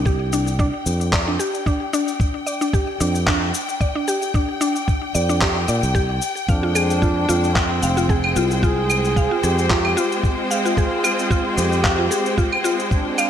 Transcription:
Already playing: C2 G5
0.05 G4, kick, shaker
0.33 D4, shaker
0.47 shaker
0.59 D4, kick, shaker
0.86 F2, shaker
1.01 shaker
1.13 D5, kick, clap, shaker
1.28 D4
1.39 G4, shaker
1.55 shaker
1.66 D4, kick, shaker
1.93 D4, shaker
2.08 shaker
2.20 kick, shaker
2.47 D5, shaker
2.61 D4, shaker
2.73 G4, kick, shaker
3.00 F2 D4, shaker
3.15 shaker
3.27 D4, kick, clap, shaker
3.54 shaker
3.69 shaker
3.81 D5, kick, shaker
3.95 D4
4.08 G4, shaker
4.22 shaker
4.34 D4, kick, shaker
4.61 D4, shaker
4.76 shaker
4.88 kick, shaker
5.15 F2 D5, shaker
5.29 D4, shaker
5.41 G4, kick, clap, shaker
5.68 A#2 D5, shaker
5.83 C2, shaker
5.95 G4, kick, shaker
6.22 shaker
6.37 shaker
6.48 F2 D4 F5, kick, shaker
6.56 G#3
6.63 F4
6.75 G#4 C5, claves, shaker
6.90 C4, shaker
7.02 F4, kick, shaker
7.29 F2 F4, shaker
7.44 shaker
7.55 C4, kick, clap, shaker
7.82 F1 F5, shaker
7.97 F4, shaker
8.09 G#4, kick, shaker
8.24 claves
8.36 C2 F4, shaker
8.51 shaker
8.63 F4 G#4, kick, shaker
8.90 claves, shaker
9.05 shaker
9.16 F5, kick, shaker
9.31 F4
9.43 F2 G4 G#4, shaker
9.58 shaker
9.70 F4, kick, clap, shaker
9.85 claves
9.97 F4, shaker
10.12 shaker
10.24 kick, shaker
10.51 F5, shaker
10.65 F4, shaker
10.77 F4 G#4, kick, shaker
11.04 F4, claves, shaker
11.19 shaker
11.31 F4, kick, shaker
11.57 F2 G4, shaker
11.72 shaker
11.84 F5, kick, clap, shaker
11.99 F4
12.11 G#4, shaker
12.26 shaker
12.38 F4, kick, shaker
12.52 claves
12.64 F4, shaker
12.80 shaker
12.91 D4, kick, shaker
13.18 F5, claves, shaker

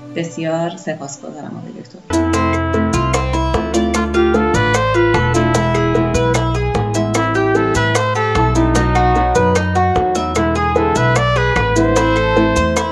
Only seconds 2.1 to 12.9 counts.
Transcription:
Already playing: F2 A4
2.13 B3 C4 E4, high bongo, maracas
2.33 C3 A3 C4, high bongo, maracas
2.53 high bongo, claves, maracas
2.73 C3 A3 C4, high bongo, maracas
2.93 C2 F4, high bongo, maracas
3.13 C4, muted nylon-string guitar stroke, high bongo, claves, maracas
3.33 E4, high bongo, maracas
3.54 D2 E3 A3 C4 F4, high bongo, low bongo, maracas
3.74 E3 A3 C4 F4 D5, maracas
3.94 D3 A3 D4 F4, high bongo, claves, maracas
4.14 F4 G4, high bongo, maracas
4.34 D3 A3 D4 F4 A4, high bongo, maracas
4.54 A1 B4 D5, maracas
4.74 C5, muted nylon-string guitar stroke, high bongo, claves, maracas
4.94 F4 B4, high bongo, maracas
5.14 E1 D3 A3 D4 F4 A4, high bongo, low bongo, claves, maracas
5.34 A3 D4 E4 F4, high bongo, maracas
5.54 B2 E3 G#3 B3 E4, high bongo, maracas
5.74 G#4, high bongo, claves, maracas
5.94 B2 E3 G#3 B3 E4, high bongo, maracas
6.14 B1 B4, high bongo, maracas
6.34 E4, muted nylon-string guitar stroke, high bongo, claves, maracas
6.55 G#4, high bongo, maracas
6.74 A1 E3 G#3 B3 E4, high bongo, low bongo, maracas
6.94 E3 G#3 B3 E4 E5, maracas
7.14 E3 G3 C4 E4, high bongo, claves, maracas
7.35 G4, high bongo, maracas
7.54 E3 G3 C4 E4 A4, high bongo, maracas
7.75 A2 B4 E5, maracas
7.95 C5, muted nylon-string guitar stroke, high bongo, claves, maracas
8.15 G4 A4, high bongo, maracas
8.35 B1 E3 G3 C4 E4 A4, high bongo, low bongo, claves, maracas
8.55 G3 C4 D#4 E4, high bongo, maracas
8.75 B2 F#3 B3 D#4 F#4, high bongo, maracas
8.95 F#4, high bongo, claves, maracas
9.15 B2 F#3 B3 D#4 F#4, high bongo, maracas
9.35 F#2 B4, high bongo, maracas
9.55 D#4, muted nylon-string guitar stroke, high bongo, claves, maracas
9.75 F#4, high bongo, maracas
9.95 E2 F#3 B3 D#4 F#4, high bongo, low bongo, maracas
10.15 F#3 B3 D#4 F#4 E5, maracas
10.35 B2 D3 G#3 B3 E4, high bongo, claves, maracas
10.55 G#4, high bongo, maracas
10.75 B2 D3 G#3 B3 E4 A4, high bongo, maracas
10.95 B1 B4 E5, maracas
11.15 D5, muted nylon-string guitar stroke, high bongo, claves, maracas
11.36 G#4 B4, high bongo, maracas
11.56 A1 D3 G#3 B3 E4 B4, high bongo, low bongo, claves, maracas
11.76 D3 G#3 B3 E4 C5, high bongo, maracas
11.96 E3 A3 C4 E4, high bongo, maracas
12.16 A4, high bongo, claves, maracas
12.36 E3 A3 C4 E4, high bongo, maracas
12.56 E2 C5, high bongo, maracas
12.76 E4, muted nylon-string guitar stroke, high bongo, claves, maracas

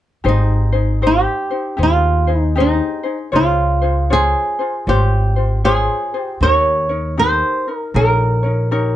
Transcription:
0.24 G#1 D#4 G4 G#4 C5
0.29 D#4
0.72 D#4 G#4 C5
1.02 D#4 G4 C5
1.07 G4
1.51 D#4 C5
1.77 D#2 D#4 G4 G#4 C5
1.83 F4
2.27 D#4 G#4 C5
2.40 D#4
2.56 D#4 G4 G#4 C5
2.60 D#4
3.03 D#4 G#4 C5
3.32 C#2 F4 G#4 C5 C#5
3.82 F4 G#4 C5
4.10 F4 G#4 C5 C#5
4.59 F4 G#4 C5
4.87 G#1 F4 G4 C5 C#5
5.36 F4 C5
5.64 F4 G#4 C5 C#5
6.14 F4 G#4 C5
6.19 G4
6.41 D#2 D#4 G4 A#4 C#5
6.89 D#4 A#4 C#5
7.17 D#4 G4 A#4 C5
7.68 D#4 A#4
7.77 A#4
7.94 A#1 D#4 G4 A#4 C#5
8.43 D#4 A#4 C#5
8.71 D#4 G4 A#4 C#5

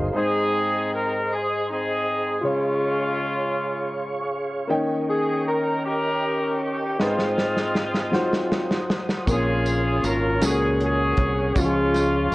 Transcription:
Already playing: D#4 F#4 G#4 A#4 C5 D#5 F5 C6
0.12 G#2 C4 D#4 G#4 C5 D#5 C6
0.16 G#4
0.93 A#4
1.33 G#4
1.68 C4 D#4 G#4
2.41 C#3 G#3 C#4 F4 G#4 C#5 F5 C#6
2.45 F4
4.67 D#3 A#3 C#4 D#4 A#4 D#5 G5 C#6
4.72 C#5
5.09 G#4
5.48 A#4
5.84 C#4 G4 A#4
6.62 G4
6.99 G#2 G#3 C4 D#4 F4 G#4 B4 C5 D#5 G#5 D#6, snare
7.07 C5
7.19 snare
7.38 snare
7.57 snare
7.75 snare
7.94 snare
8.12 F#3 D#4 F4 C5 F#5, snare
8.16 C5
8.33 snare
8.52 snare
8.71 snare
8.90 snare
9.09 snare
9.26 A#1 A#2 C4 C#4 F4 G#4 A#4 C#5 C#6, kick, closed hi-hat, tambourine
9.32 C#4
9.66 closed hi-hat, tambourine
10.04 G#1 A#4, closed hi-hat, tambourine
10.41 C#2 A#2 C#4 F#4 G#4 A4 C#5 F#5 C#6, snare, closed hi-hat, tambourine
10.50 A#4
10.80 C#4 G#4, closed hi-hat
11.17 C2, kick, closed hi-hat
11.55 C#2 F3 G#3 C#4 F4 F#4 F5, kick, closed hi-hat, tambourine
11.59 C#4 G#4
11.65 G#4
11.94 snare, closed hi-hat, tambourine

